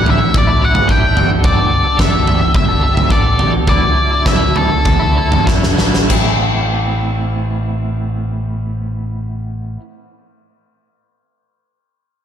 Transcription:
0.00 0.23 A1 medium
0.00 0.33 A2 medium
0.06 0.20 F#3 medium
0.06 0.21 A3 medium
0.06 0.20 D4 medium
0.06 0.20 E4 medium
0.06 0.36 E5 medium
0.06 floor tom medium
0.21 muted clean electric guitar stroke soft
0.34 0.77 A1 medium
0.34 0.64 D5 medium
0.34 kick loud
0.34 floor tom medium
0.47 0.62 A3 medium
0.47 0.62 D4 medium
0.47 0.62 E4 medium
0.61 0.74 F#3 medium
0.61 0.75 A3 medium
0.61 0.74 D4 medium
0.61 0.74 E4 medium
0.61 0.88 F#5 medium
0.75 muted clean electric guitar stroke soft
0.75 floor tom medium
0.75 mid tom medium
0.88 1.10 A1 medium
0.88 1.14 A2 medium
0.88 1.14 F#3 medium
0.88 1.16 A3 medium
0.88 1.17 D4 medium
0.88 1.15 E4 medium
0.88 1.28 G5 medium
0.88 kick medium
1.15 1.81 G1 medium
1.15 1.42 G3 medium
1.15 1.43 B3 medium
1.15 1.45 D4 medium
1.15 1.46 A4 medium
1.15 floor tom medium
1.44 1.96 G3 medium
1.44 1.86 B3 medium
1.44 1.85 D4 medium
1.44 1.84 A4 medium
1.44 2.01 D5 medium
1.44 kick medium
1.44 floor tom medium
1.84 1.98 B3 soft
1.84 2.00 D4 medium
1.84 2.00 A4 medium
1.97 2.42 G1 medium
1.97 2.25 G3 medium
1.97 2.26 B3 medium
1.97 2.28 D4 medium
1.97 2.28 A4 medium
1.97 2.51 E5 medium
1.97 kick medium
1.97 snare medium
1.97 floor tom medium
2.26 2.68 G3 medium
2.26 2.41 B3 medium
2.26 2.41 D4 medium
2.26 2.41 A4 medium
2.26 floor tom medium
2.41 muted clean electric guitar stroke soft
2.54 2.98 G1 medium
2.54 3.11 E5 medium
2.54 kick medium
2.54 floor tom medium
2.68 2.81 B3 soft
2.68 2.83 D4 medium
2.68 2.84 A4 medium
2.81 3.09 G3 medium
2.81 2.97 B3 medium
2.81 2.96 D4 medium
2.81 2.97 A4 medium
2.97 muted clean electric guitar stroke soft
2.97 floor tom medium
2.97 mid tom medium
3.10 3.55 A1 medium
3.10 3.38 G3 medium
3.10 3.38 B3 medium
3.10 3.39 D4 medium
3.10 3.41 A4 medium
3.10 3.50 D5 medium
3.10 kick medium
3.39 3.65 G3 medium
3.39 3.65 B3 medium
3.39 3.66 D4 medium
3.39 3.70 A4 medium
3.39 floor tom medium
3.67 3.90 D2 medium
3.67 4.24 D3 medium
3.67 4.25 F#3 medium
3.67 4.12 A3 medium
3.67 4.12 D4 medium
3.67 4.09 E4 medium
3.67 4.22 D5 medium
3.67 kick medium
3.67 floor tom medium
4.11 4.26 A3 soft
4.11 4.26 D4 soft
4.11 4.27 E4 medium
4.25 4.73 D2 medium
4.25 4.85 D3 medium
4.25 4.54 F#3 medium
4.25 4.55 A3 medium
4.25 4.56 D4 medium
4.25 4.57 E4 medium
4.25 4.54 E5 medium
4.25 kick medium
4.25 snare medium
4.25 floor tom medium
4.55 4.70 F#3 medium
4.55 4.71 A3 medium
4.55 4.70 D4 medium
4.55 4.70 E4 medium
4.55 5.44 A4 medium
4.55 floor tom medium
4.71 muted clean electric guitar stroke soft
4.85 5.34 D2 medium
4.85 kick loud
4.85 floor tom medium
5.00 5.15 A3 soft
5.00 5.16 D4 medium
5.00 5.17 E4 medium
5.15 5.30 F#3 medium
5.15 5.30 A3 medium
5.15 5.29 D4 medium
5.15 5.29 E4 medium
5.31 muted clean electric guitar stroke soft
5.31 floor tom medium
5.31 mid tom medium
5.46 5.75 F#1 medium
5.46 6.08 D3 medium
5.46 5.75 F#3 medium
5.46 5.76 A3 medium
5.46 5.77 D4 medium
5.46 5.78 E4 medium
5.46 kick medium
5.46 snare soft
5.63 snare soft
5.76 6.07 A1 medium
5.76 6.07 F#3 medium
5.76 6.08 A3 medium
5.76 6.08 D4 medium
5.76 6.09 E4 medium
5.76 snare medium
5.94 snare medium
6.08 9.76 A1 medium
6.08 9.79 A2 medium
6.08 9.79 E3 medium
6.08 9.81 B3 medium
6.08 9.81 C4 medium
6.08 9.82 E4 medium
6.08 kick medium
6.08 crash medium

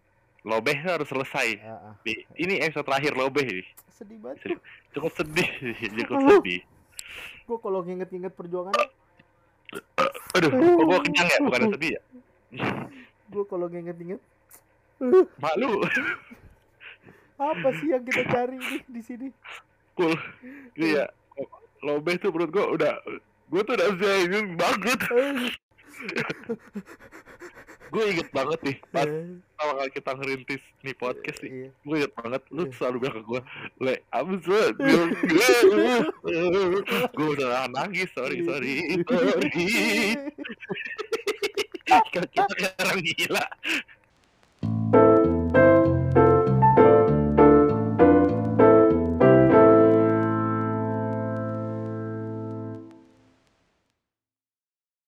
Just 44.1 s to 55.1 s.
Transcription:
44.63 45.12 A1 medium
44.93 45.15 C4 medium
44.93 45.15 E4 medium
44.93 45.15 A4 medium
45.24 45.49 E2 medium
45.54 45.79 G1 medium
45.54 45.76 C4 medium
45.54 45.76 E4 medium
45.54 45.76 C5 medium
45.85 46.34 F1 loud
46.15 46.37 C4 medium
46.15 46.37 F4 medium
46.15 46.38 A4 medium
46.47 46.71 C2 medium
46.62 46.76 A5 medium
46.77 47.01 A1 medium
46.77 46.98 C4 medium
46.77 46.98 F4 medium
46.77 46.99 A4 medium
46.77 46.84 F5 medium
46.84 47.06 D5 medium
47.08 47.56 D2 medium
47.37 47.59 D4 medium
47.37 47.59 F4 medium
47.37 47.59 A4 medium
47.69 47.93 A1 medium
47.99 48.24 F2 medium
47.99 48.20 D4 medium
47.99 48.20 F4 medium
47.99 48.21 B4 medium
48.29 48.78 A1 medium
48.59 48.81 C4 medium
48.59 48.81 E4 medium
48.59 48.81 A4 medium
48.90 49.15 E2 medium
49.20 49.46 C2 medium
49.20 49.42 C4 medium
49.20 49.42 E4 medium
49.20 49.42 G4 medium
49.49 52.71 A1 medium
49.49 52.69 C4 medium
49.49 52.70 E4 medium
49.49 52.72 A4 medium

